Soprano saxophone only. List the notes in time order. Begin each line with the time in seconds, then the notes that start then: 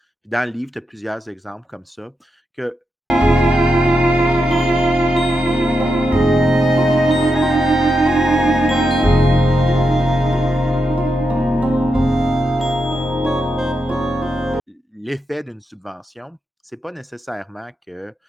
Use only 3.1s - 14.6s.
Already playing: G#5
3.53 G5
3.85 F5
6.04 F5
6.12 D#5
7.35 G#5
7.42 G5
8.07 G#5
8.71 G5
9.04 F5
11.94 F5
13.26 C#5
13.58 C5
13.90 C#5
14.22 C5
14.54 A#4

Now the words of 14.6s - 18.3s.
l'effet d'une subvention, c'est pas nécessairement que.